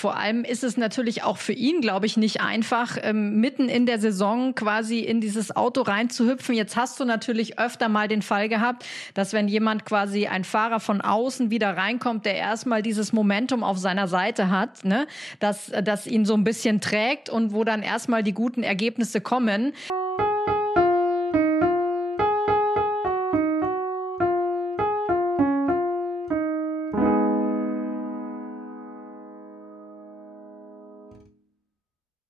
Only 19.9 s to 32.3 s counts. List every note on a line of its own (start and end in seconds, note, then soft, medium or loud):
19.90 20.14 F#4 medium
20.19 20.45 G#4 medium
20.47 20.73 G#4 medium
20.76 21.27 F4 medium
21.34 21.59 D#4 medium
21.61 22.13 F4 medium
22.19 22.45 G#4 medium
22.48 22.73 G#4 medium
22.76 23.02 G#4 medium
23.05 23.30 F#4 medium
23.33 23.59 D#4 medium
23.62 24.14 F#4 medium
24.20 24.72 F4 medium
24.79 25.05 G#4 medium
25.09 25.35 F4 medium
25.39 25.66 C#4 medium
25.68 26.24 F4 medium
26.30 26.87 D#4 medium
26.93 31.07 G#3 soft
26.97 31.12 B3 soft
26.97 31.15 D#4 soft
27.05 31.20 G#4 soft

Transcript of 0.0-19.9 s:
Vor allem ist es natürlich auch für ihn, glaube ich, nicht einfach, ähm, mitten in der Saison quasi in dieses Auto reinzuhüpfen. Jetzt hast du natürlich öfter mal den Fall gehabt, dass wenn jemand quasi ein Fahrer von außen wieder reinkommt, der erstmal dieses Momentum auf seiner Seite hat, ne, dass das ihn so ein bisschen trägt und wo dann erstmal die guten Ergebnisse kommen.